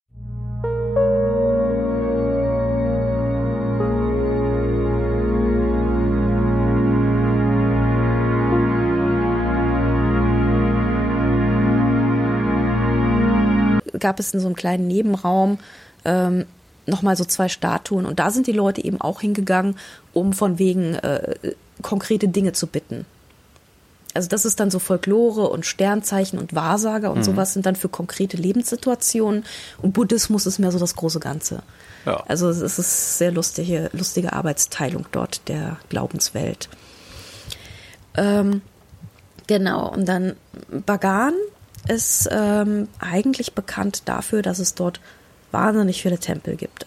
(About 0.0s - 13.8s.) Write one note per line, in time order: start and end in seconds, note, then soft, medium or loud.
0.11 13.80 A#1 medium
0.11 13.80 G#3 medium
0.64 3.77 A#4 soft
0.94 13.80 A#3 medium
0.94 4.07 C#5 soft
1.13 13.80 F4 medium
1.24 13.80 A#4 medium
1.35 13.80 C#4 medium
3.80 6.93 G#4 soft
8.52 11.66 F4 medium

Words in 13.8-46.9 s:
gab es in so einem kleinen Nebenraum ähm, nochmal so zwei Statuen und da sind die Leute eben auch hingegangen, um von wegen äh, konkrete Dinge zu bitten. Also das ist dann so Folklore und Sternzeichen und Wahrsager und sowas sind dann für konkrete Lebenssituationen und Buddhismus ist mehr so das große Ganze. Ja. Also es ist sehr lustige, lustige Arbeitsteilung dort der Glaubenswelt. Ähm, genau, und dann Bagan ist ähm, eigentlich bekannt dafür, dass es dort wahnsinnig viele Tempel gibt.